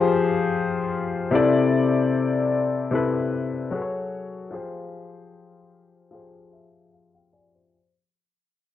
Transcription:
0.00 1.35 F3 medium
0.00 1.35 F4 medium
0.00 1.35 G4 medium
0.00 1.34 G#4 medium
0.00 1.35 C5 loud
1.31 2.36 C3 medium
1.31 2.37 C4 medium
1.31 2.37 E4 medium
1.31 2.38 A4 medium
1.35 2.39 D5 medium
2.91 3.72 C3 medium
2.91 3.72 C4 medium
2.91 3.73 E4 medium
2.91 3.73 A4 medium
2.95 3.74 B4 medium
3.71 4.37 F#3 medium
3.71 4.38 F#4 medium
3.71 4.38 G#4 medium
3.71 4.39 A4 medium
3.75 3.81 B4 medium
3.82 4.43 C#5 medium
4.51 5.56 F3 medium
4.51 5.57 F4 medium
4.51 5.57 G4 medium
4.51 5.58 G#4 medium
4.55 5.58 C5 medium
6.11 7.16 F3 medium
6.11 7.17 F4 medium
6.11 7.17 G4 medium
6.11 7.18 G#4 medium
6.15 6.54 C5 medium
6.53 6.90 E5 medium
6.93 7.13 F5 medium
7.15 7.32 F5 medium
7.15 7.32 G5 medium
7.33 7.54 D5 medium
7.33 7.70 G#5 medium
7.55 7.93 C5 medium

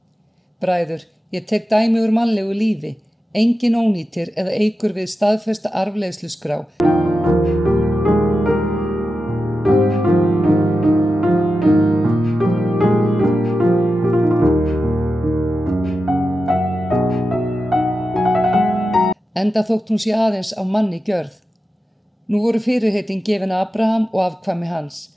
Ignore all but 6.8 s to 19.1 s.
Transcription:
6.80 7.21 A#1 medium
6.80 7.21 F2 medium
6.80 7.21 A#2 medium
6.80 6.85 D#3 medium
6.80 7.26 F3 medium
6.80 7.26 A#3 soft
6.80 6.82 D#4 medium
6.80 7.26 D#4 medium
6.80 7.05 F4 medium
6.80 7.21 D5 medium
6.80 7.27 F5 medium
6.85 7.23 D#3 medium
6.85 7.23 G5 medium
7.05 7.22 F4 medium
7.24 9.63 D#2 medium
7.24 7.64 F3 soft
7.24 7.64 A#3 soft
7.24 7.67 F4 medium
7.65 9.23 A#2 soft
7.65 8.05 G3 medium
7.65 8.03 G4 medium
8.05 9.63 D#3 soft
8.05 8.45 G#3 medium
8.05 8.47 G#4 medium
8.46 9.63 G3 medium
8.46 9.63 A#3 medium
8.46 9.64 G4 medium
8.46 9.70 A#4 medium
9.28 9.66 A#2 soft
9.65 10.45 G#2 medium
9.65 10.04 G3 medium
9.65 10.04 C4 medium
9.65 10.04 D#4 medium
9.65 10.07 G4 medium
10.04 10.47 D#3 soft
10.04 10.44 F3 medium
10.04 10.46 F4 medium
10.44 11.64 G#2 soft
10.44 10.81 D#4 medium
10.48 10.84 D#3 medium
10.83 11.64 D#3 medium
10.83 11.25 D#4 medium
11.23 11.63 F3 medium
11.23 11.65 F4 medium
11.62 12.03 G#2 soft
11.62 12.40 D#3 medium
11.62 12.40 A#3 medium
11.62 12.44 D#4 loud
12.04 12.82 A#2 medium
12.40 13.21 F3 soft
12.40 12.83 G4 medium
12.44 12.81 G3 medium
12.80 13.22 A#2 soft
12.80 13.20 G#3 medium
12.80 13.23 G#4 medium
13.19 13.60 G3 medium
13.19 13.60 A#3 medium
13.19 13.60 D4 medium
13.19 13.62 G4 medium
13.24 14.01 A#2 medium
13.60 14.04 F3 medium
13.60 14.07 F4 medium
14.02 14.41 A#2 soft
14.02 14.14 G4 medium
14.13 14.23 F4 medium
14.22 14.32 D#4 medium
14.31 14.41 F4 medium
14.39 15.61 D#2 medium
14.39 15.22 D#3 soft
14.39 16.44 G3 soft
14.39 16.44 A#3 soft
14.39 16.43 D#4 medium
14.83 15.62 A#2 soft
15.23 15.63 D#3 soft
15.66 16.48 F#2 medium
16.08 16.88 C#3 soft
16.08 16.46 F#5 medium
16.48 16.89 F#2 soft
16.48 16.88 E5 medium
16.48 16.91 F#5 medium
16.90 19.13 B1 soft
16.90 19.13 B2 medium
16.90 18.10 F#4 soft
16.90 18.10 G#4 soft
16.90 17.29 D#5 medium
17.31 18.13 F#3 soft
17.31 17.70 E5 medium
17.72 19.13 D#4 soft
17.72 18.19 F#5 medium
18.14 18.93 F#3 soft
18.14 18.26 G#5 medium
18.25 18.35 F#5 medium
18.35 18.44 E5 medium
18.44 18.51 F#5 medium
18.53 19.13 G#3 medium
18.53 18.91 F#5 medium
18.94 19.13 F#3 soft
18.94 19.13 A#5 medium

